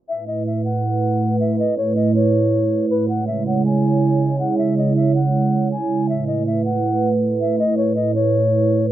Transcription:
0.09 3.06 A2 medium
0.09 3.06 A3 medium
0.09 8.91 E4 medium
0.09 3.06 B4 medium
0.09 0.25 E5 loud
0.28 0.43 D#5 medium
0.47 0.62 E5 medium
0.65 1.36 F#5 medium
1.41 1.56 E5 medium
1.59 1.75 D#5 loud
1.77 1.93 C#5 medium
1.96 2.11 D#5 medium
2.15 2.86 C#5 medium
2.90 3.06 B4 medium
3.08 6.06 C#3 medium
3.08 6.06 G#3 medium
3.08 6.06 C#5 medium
3.08 3.24 F#5 medium
3.27 3.43 E5 medium
3.47 3.62 F#5 medium
3.65 4.36 G#5 medium
4.40 4.55 F#5 medium
4.58 4.74 E5 loud
4.78 4.93 D#5 medium
4.96 5.12 E5 medium
5.15 5.68 F#5 medium
5.72 6.07 G#5 medium
6.09 8.91 A2 medium
6.09 8.91 A3 medium
6.09 8.91 B4 medium
6.09 6.25 E5 loud
6.27 6.43 D#5 medium
6.47 6.62 E5 medium
6.65 7.09 F#5 medium
7.41 7.56 E5 medium
7.59 7.75 D#5 loud
7.77 7.93 C#5 medium
7.96 8.12 D#5 medium
8.15 8.86 C#5 medium

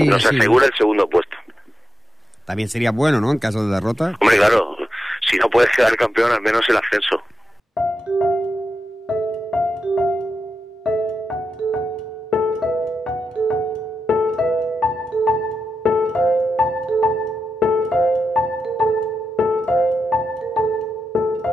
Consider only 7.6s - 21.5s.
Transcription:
7.77 7.96 F5 soft
8.06 8.25 G4 soft
8.21 8.40 F5 soft
9.09 9.28 A4 soft
9.09 9.28 E5 soft
9.53 9.72 F5 soft
9.83 10.02 G4 soft
9.97 10.17 F5 soft
10.86 11.05 A4 soft
10.86 11.05 E5 soft
11.30 11.49 F#5 soft
11.59 11.78 A4 soft
11.74 11.93 F#5 soft
12.33 12.52 A4 medium
12.62 12.81 B4 soft
12.62 12.81 E5 soft
13.06 13.25 F#5 medium
13.36 13.55 A4 medium
13.50 13.69 F#5 soft
14.09 14.28 A4 medium
14.38 14.58 B4 medium
14.38 14.58 E5 medium
14.82 15.02 A5 medium
15.12 15.31 A4 medium
15.27 15.46 A5 medium
15.85 16.05 A4 medium
16.15 16.34 C5 medium
16.15 16.34 F5 medium
16.59 16.78 A5 medium
16.89 17.08 A4 medium
17.03 17.22 A5 medium
17.62 17.81 A4 medium
17.91 18.11 C5 medium
17.91 18.11 F5 medium
18.36 18.55 A5 medium
18.65 18.84 A#4 medium
18.79 18.99 A4 medium
18.79 18.99 A5 soft
19.39 19.58 A4 medium
19.68 19.87 C5 medium
19.68 19.87 F5 medium
20.12 20.31 A5 medium
20.41 20.61 A#4 medium
20.56 20.75 A4 soft
20.56 20.75 A5 soft
21.15 21.34 A4 medium
21.44 21.53 C5 soft
21.44 21.53 F5 soft

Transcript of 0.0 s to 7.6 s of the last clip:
Nos así. asegura el segundo puesto. También sería bueno, ¿no? En caso de derrota. Hombre, claro, si no puedes quedar campeón, al menos el ascenso.